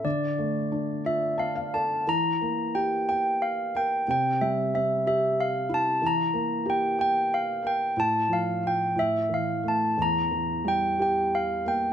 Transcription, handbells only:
0.05 1.69 D5 medium
1.06 1.41 E5 medium
1.39 1.74 F5 medium
1.74 2.08 A5 medium
2.09 2.77 A#5 medium
2.75 3.08 G5 medium
3.09 3.24 G5 medium
3.42 3.57 F5 medium
3.77 4.09 G5 medium
4.11 4.39 G5 medium
4.41 4.74 E5 medium
4.75 5.06 E5 medium
5.07 5.39 E5 medium
5.41 5.69 F5 medium
5.74 6.05 A5 medium
6.07 6.70 A#5 medium
6.70 7.00 G5 medium
7.01 7.33 G5 medium
7.34 7.66 F5 medium
7.67 7.99 G5 medium
8.00 8.32 A5 medium
8.33 8.65 F5 medium
8.67 8.96 G5 medium
8.99 9.32 E5 medium
9.34 9.67 F5 medium
9.68 10.01 A5 medium
10.02 10.69 A#5 medium
10.68 11.01 G5 medium
11.02 11.34 G5 medium
11.35 11.67 F5 medium
11.68 11.92 G5 medium

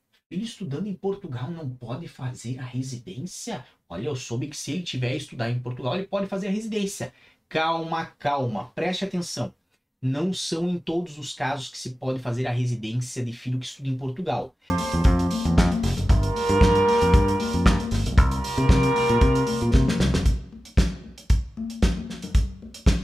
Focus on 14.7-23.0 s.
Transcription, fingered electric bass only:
14.93 15.03 E2 medium
15.05 15.26 F2 loud
15.45 15.58 E2 loud
15.58 15.68 F2 medium
15.83 15.94 F1 loud
15.97 16.07 F#1 medium
16.10 16.30 G1 loud
16.49 16.59 G2 loud
16.61 16.82 G2 medium
17.02 17.11 F2 loud
17.14 17.34 G2 loud
17.54 17.66 F2 medium
17.66 17.77 G2 loud
17.92 18.02 G1 medium
18.06 18.18 B1 medium
18.18 18.38 C2 loud
18.58 18.67 C3 medium
18.69 18.90 C3 medium
19.10 19.19 A#2 medium
19.22 19.42 C3 loud
19.62 19.71 A#2 medium
19.74 19.85 C3 loud
20.00 20.11 C2 medium
20.14 20.23 E1 medium

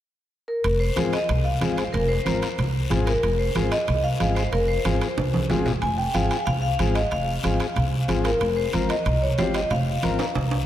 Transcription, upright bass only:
0.64 0.90 F1 loud
0.97 1.10 G#1 medium
1.29 1.55 C2 loud
1.61 1.87 G#1 medium
1.94 2.20 F1 loud
2.26 2.39 G#1 medium
2.59 2.85 C2 loud
2.91 3.17 G#1 medium
3.24 3.49 F1 loud
3.56 3.69 G#1 medium
3.88 4.14 C2 loud
4.21 4.47 G#1 medium
4.53 4.79 F1 loud
4.85 4.98 G#1 medium
5.18 5.44 C2 medium
5.50 5.76 G#1 medium
5.83 6.08 F1 loud
6.15 6.28 G#1 medium
6.47 6.73 C2 loud
6.79 7.05 G#1 medium
7.12 7.38 F1 loud
7.45 7.57 G#1 medium
7.77 8.03 C2 loud
8.09 8.35 G#1 medium
8.41 8.67 F1 medium
8.74 8.87 G#1 medium
9.06 9.32 C2 loud
9.38 9.64 G#1 medium
9.71 9.97 F1 loud
10.03 10.16 G#1 medium
10.36 10.61 C2 loud

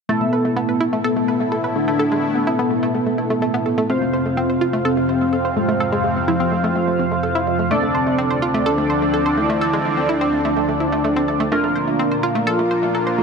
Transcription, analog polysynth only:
0.09 3.87 A3 medium
0.09 3.87 E4 medium
0.09 3.87 A4 medium
3.90 7.68 F4 medium
3.90 7.68 C5 medium
3.90 7.68 F5 medium
7.71 11.49 D4 medium
7.71 11.49 A4 medium
7.71 11.49 D5 medium
11.52 13.22 A#3 medium
11.52 13.22 F4 medium
11.52 13.22 A#4 medium

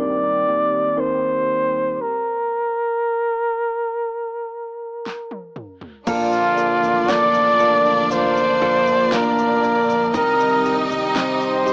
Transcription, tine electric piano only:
0.00 1.96 D#3 medium
0.00 0.97 C4 soft
0.00 0.97 D#4 soft
0.00 0.98 A#4 soft
0.97 1.96 C4 soft
0.97 1.97 D#4 soft
0.97 1.97 A#4 soft
6.07 6.57 A#3 medium
6.58 7.08 A#3 medium
7.09 7.59 A#3 medium
7.60 8.10 A#3 medium
8.11 8.61 A#3 medium
8.62 9.11 A#3 medium
9.12 9.62 A#3 medium
9.63 10.13 A#3 medium
10.14 11.14 C4 medium
10.65 11.65 G4 medium
11.16 11.73 C4 medium
11.67 11.73 G4 medium

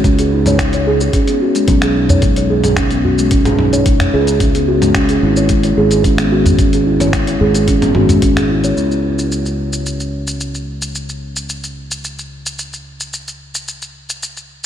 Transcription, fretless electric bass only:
0.04 1.08 C#2 loud
1.68 4.08 B1 loud
4.14 5.17 C#2 medium
5.23 5.72 G#1 medium
5.77 7.35 G#1 medium
7.41 7.90 G#1 medium
7.95 8.72 G#1 medium
8.77 14.66 C#2 medium

